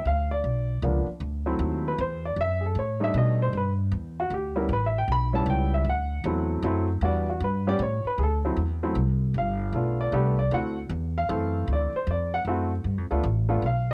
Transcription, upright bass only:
0.05 D2
0.44 B1
0.82 C#2
1.06 muted upright bass stroke
1.20 D2
1.59 D#2
1.98 E2
2.36 F#2
2.75 A2
3.14 B2
3.53 G2
3.92 E2
4.30 D2
4.69 A1
5.08 B1
5.46 C#2
5.85 D2
6.24 E2
6.62 F#2
7.01 E2
7.40 G2
7.79 A2
8.05 muted upright bass stroke
8.18 D2
8.56 E2
8.95 C2
9.34 G1
9.72 B1
10.12 C2
10.51 D2
10.89 E2
11.29 F#2
11.68 D2
11.93 muted upright bass stroke
12.07 F2
12.45 F#2
12.84 G2
12.98 F2
13.11 D2
13.23 A1
13.62 B1

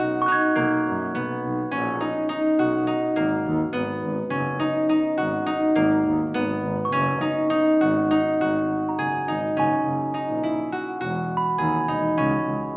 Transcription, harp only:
Already playing: B3 C#4 D#4
0.00 F#4
0.28 D#4
0.55 A#3
1.15 B3
1.71 C#4
2.00 D#4
2.29 D#4
2.59 F#4
2.87 D#4
3.16 A#3
3.73 B3
4.30 C#4
4.59 D#4
4.89 D#4
5.17 F#4
5.46 D#4
5.75 A#3
6.34 B3
6.92 C#4
7.21 D#4
7.50 D#4
7.81 F#4
8.11 D#4
8.41 F#4
8.99 G#4
9.28 D#4
9.57 C#4
10.14 D#4
10.43 E4
10.72 F#4
11.01 F#4
11.58 G#4
11.88 D#4
12.18 C#4

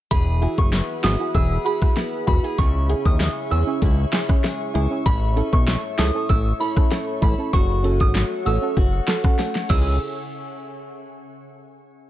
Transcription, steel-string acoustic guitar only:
0.11 E3 G#4
0.42 E4
0.73 B3
1.04 E4
1.35 G#4
1.66 E4
1.97 B3
2.28 F#4
2.44 G#4
2.59 C#3 E4
2.89 C#4
3.20 G#3
3.51 C#4
3.82 E4
4.13 C#4
4.44 G#3
4.75 E4
5.06 A2 E4
5.37 C#4
5.68 A3
5.99 C#4
6.30 E4
6.60 C#4
6.91 A3
7.22 E4
7.53 F#3 F#4
7.84 C#4
8.15 A3
8.46 C#4
8.77 F#4
9.08 C#4
9.39 A3
9.69 C#3 E3 G#3 C#4 G#4

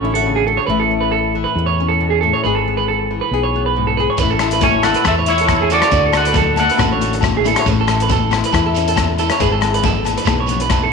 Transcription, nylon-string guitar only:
Already playing: D3 A3
0.05 E4
0.15 F#4
0.26 C#3
0.48 muted nylon-string guitar stroke
0.69 A2 E4
0.91 C#4
1.35 E3
1.58 muted nylon-string guitar stroke
1.80 C#4
2.00 B2
2.23 A2
2.45 G#2 G#4
2.68 B3
3.11 E3
3.34 G#4
3.56 B3
3.76 G#2
4.00 G#4
4.21 A2 E4
4.42 E4
4.84 muted nylon-string guitar stroke
5.07 E4
5.27 E4
5.48 B2
5.70 C#3
5.92 D3 F#4
6.15 F#4
6.56 A3
6.78 F#4
7.01 F#4
7.23 A2
7.45 E4
7.56 F#4
7.67 A2, muted nylon-string guitar stroke
8.32 E3
8.54 E4
8.77 C#4
8.97 E2
9.20 E4
9.39 G#2 G#4
9.63 B3
10.06 E3
10.27 G#4
10.51 B3
10.71 F#2

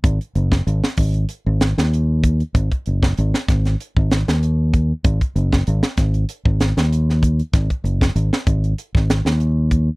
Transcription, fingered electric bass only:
0.04 G#1
0.35 F#1
0.67 G#1
0.98 G#1
1.46 G#1
1.78 D#2
2.54 G#1
2.87 F#1
3.18 G#1
3.49 G#1
3.96 G#1
4.28 D#2
5.05 G#1
5.36 F#1
5.68 G#1
5.98 G#1
6.45 G#1
6.77 D#2
7.53 G#1
7.84 F#1
8.15 G#1
8.47 G#1
8.95 G#1
9.25 D#2

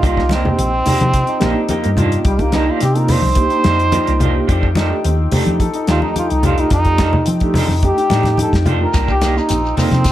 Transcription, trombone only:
0.07 F4
0.35 C4
2.27 G3
2.41 A#3
2.56 D#4
2.71 F4
2.84 G4
2.98 A#4
3.12 C5
5.90 F4
6.03 D#4
6.19 F4
6.32 D#4
6.46 F4
6.60 D#4
6.73 D#4
7.85 G4
8.42 A4
8.83 A#4
9.11 G4
9.38 D#4
9.79 C4

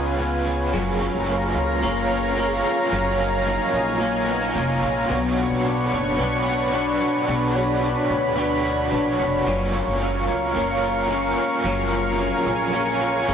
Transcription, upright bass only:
Already playing: C#2
0.73 F#1
1.15 F#1
1.55 C#2
1.83 F#1
2.92 F#1
3.74 A#1
4.56 F1
4.83 A#1
5.10 B1
5.51 B1
5.93 F#1
6.20 B1
7.29 B1
8.10 D2
8.92 A#1
9.20 F1
9.47 F#1
9.87 F#1
10.28 C#2
10.55 F#1
11.64 F#1
12.46 A#1
13.29 F1

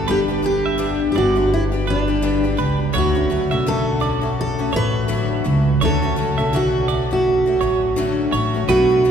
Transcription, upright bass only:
Already playing: G1
1.15 G1
2.59 C#2
2.95 D2
3.52 B1
4.74 A1
5.45 C#2
5.82 D2
6.39 B1
7.60 A1
8.32 A1
8.68 B1

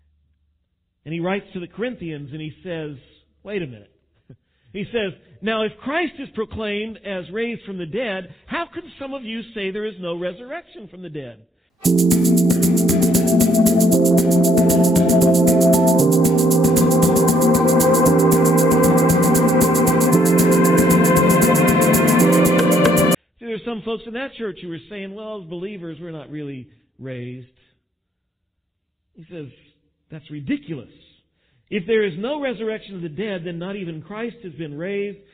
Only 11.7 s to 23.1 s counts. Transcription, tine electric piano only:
11.85 F3 C4 E4 G4 A4
13.92 F3 C4 E4 G4 C5
15.22 F3 C4 E4 G4 C5
15.48 E5
15.74 A5
15.99 D3 C4 D4 G4 A#4
16.05 E3
18.06 E3 C4 D4 G4 A#4
20.13 F3 C4 D#4 G4 A4
22.20 F3 C4 D#4 G4 B4
22.28 C5

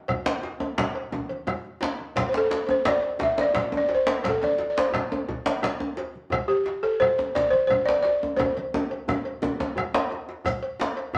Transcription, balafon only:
2.29 C5
2.37 A4
2.71 C5
2.88 D5
3.23 E5
3.41 D5
3.77 D5
3.95 C5
4.29 A4
4.44 D5
4.70 D5
4.79 C5
6.48 G4
6.83 A4
7.00 C5
7.35 D5
7.51 C5
7.67 C5
7.86 D5
8.03 D5
8.37 C5

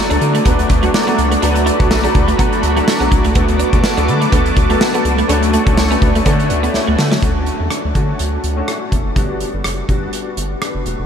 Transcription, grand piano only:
Already playing: F#3 A3 D4 F#4 A4 F#5
0.09 F#3 A3 D4 F#4 A4
0.45 F#3 A3 D4 F#4 B4
0.82 F#3 A3 D4 F#4 A4
1.07 F#3 A3 D4 F#4 A4
1.42 F#3 A3 D4 F#4 B4
1.80 F#3 A3 D4 F#4 A4
2.03 F#3 A3 D4 F#4 A4
2.38 F#3 A3 D4 F#4 A4
2.75 F#3 A3 D4 F#4 A4
3.00 F#3 A3 D4 F#4 A4
3.35 A3 B3 D4 F#4 A4
3.73 A3 B3 D4 F#4 A4
3.97 A3 B3 D4 F#4 A4
4.32 A3 B3 D4 F#4 A4
4.69 A3 B3 D4 F#4 A4
4.93 A3 B3 D4 F#4 A4
5.28 A3 C#4 D4 F#4 A4
5.65 A3 C#4 D4 F#4 A4
5.90 A3 C#4 D4 F#4 B4
6.25 A3 C#4 D4 F#4 A4
6.50 E5
6.74 E4 C#5
6.98 C#4 A4
7.22 A3 C#4 D4 F#4
7.95 A3 C#4 D4 F#4
8.56 A3 C#4 D4 F#4
8.68 E4 C#5
8.92 C#4 A4
9.16 G3 B3 D4 F#4
9.88 G3 B3 D4 F#4
10.62 D4 B4
10.86 A3 F#4

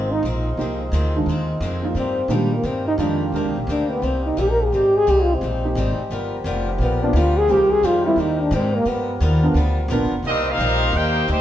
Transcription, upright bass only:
Already playing: G#1
0.23 A#1
0.57 C2
0.92 D2
1.26 D#2
1.61 F2
1.95 G2
2.28 A#2
2.64 G2
2.98 F2
3.32 D#2
3.44 C2
3.56 A#1
3.67 D2
4.02 C2
4.37 A#1
4.72 G#1
5.07 C2
5.41 A#1
5.75 G#1
5.98 muted upright bass stroke
6.10 G1
6.44 F1
6.78 A#1
7.13 D2
7.47 C2
7.83 F2
8.16 D#2
8.51 G#2
8.85 G2
9.20 D#2
9.54 D2
9.88 A#1
10.00 G1
10.12 F1
10.23 C2
10.58 A#1
10.92 D#2
11.28 D2

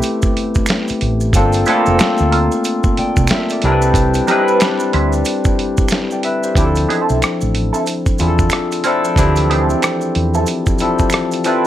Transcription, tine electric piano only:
Already playing: A3 B3 C4 E4 G4 B4
1.35 A#3 C4 D4 F4 A4
1.68 A3 C4 D4 F4 A4
1.74 A#3
2.99 D5 G5
3.33 A#4 E5
3.52 A4 D5
3.64 G3 C4 D4 E4 A#4
3.72 B4
4.29 G3 C4 D4 E4 B4
6.12 D5 G5
6.25 B4 E5
6.44 G4 C5
6.56 F3 C4 D4 E4 G4
6.64 A4
8.19 C4 D4 E4 F4 G#4
8.28 A4
8.85 F3 C4 D4 E4 A4
9.17 E3 C4 D4 E4 G4
9.23 F3
10.80 F3 C4 D4 E4 A4
11.44 F3 C4 D4 E4 B4

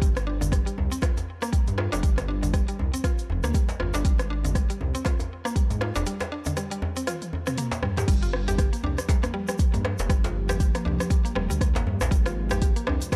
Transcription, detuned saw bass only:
0.01 G1
0.78 C2
1.68 G2
1.93 F1
2.03 G1
2.79 C2
3.29 F1
3.44 D2
3.80 G1
3.94 G1
4.05 G#1
4.80 C2
5.70 G#2
5.96 F1
8.08 G1
8.83 C2
9.74 G2
9.99 F1
10.10 G1
10.85 C2
11.36 F1
11.51 D2
11.76 G1
11.86 G2
12.01 A#1
12.11 G#1
12.87 C2

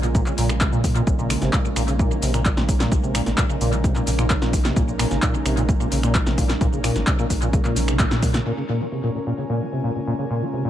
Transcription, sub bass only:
Already playing: A#1
0.38 A#1
0.73 A#2
1.07 A#1
1.42 G#1
1.76 A#1
2.22 A#1
2.57 A#1
2.92 A#1
3.26 G#1
3.61 A#1
4.07 A#1
4.42 A#1
4.76 A#1
5.11 G#1
5.46 A#1
5.92 A#1
6.26 A#1
6.61 A#1
6.96 G#1
7.30 A#1
7.76 A#1
8.11 A#2

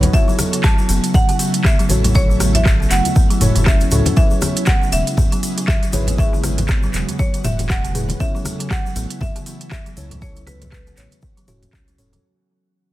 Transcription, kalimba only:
0.14 B3
0.28 F#3
0.53 F#3
0.64 F#3
0.79 F#3
0.89 B3
1.29 C#3
1.40 B3
1.65 B3
1.79 F#3
2.04 F#3
2.15 F#3
2.30 F#3
2.40 B3
2.80 C#3
2.91 B3
3.16 B3
3.30 F#3
3.56 F#3
3.66 C#4
3.92 C#3
4.06 C#4
4.16 F#3
4.31 F#3
4.42 B3
4.82 C#3
4.92 B3
5.18 B3
5.32 F#3
5.57 F#3
5.68 F#3
5.83 F#3
5.93 B3
6.33 C#3
6.44 B3
6.69 B3
6.84 F#3
7.09 F#3
7.19 F#3
7.34 F#3
7.44 B3
7.84 C#3
7.95 B3
8.20 B3
8.35 F#3
8.60 F#3
8.71 F#3
8.86 F#3
8.96 B3
9.36 C#3
9.47 B3
9.71 B3
9.86 F#3
10.11 F#3
10.21 F#3
10.36 F#3
10.47 B3
10.87 C#3
10.98 B3
11.23 B3
11.37 F#3
11.48 F#4
11.62 B3
11.73 C#4
11.88 F#3
11.99 C#4
12.13 F#3

